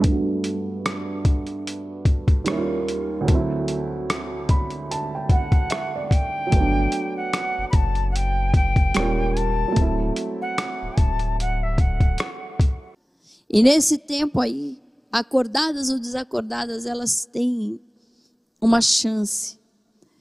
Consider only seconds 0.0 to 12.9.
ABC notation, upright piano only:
X:1
M:4/4
L:1/16
Q:"Swing 16ths" 1/4=74
K:G
V:1 name="Upright piano"
z16 | z6 b2 a g f2 e d3 | z16 | z16 |]
V:2 name="Upright piano"
[G,,A,B,DF]12 [_E,,G,_B,_D=E=F]4 | [D,,F,A,CE]16 | [F,A,B,D]12 [G,_B,_D=F]4 | [F,A,CE]16 |]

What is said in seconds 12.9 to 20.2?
E nesse tempo aí, acordadas ou desacordadas, elas têm uma chance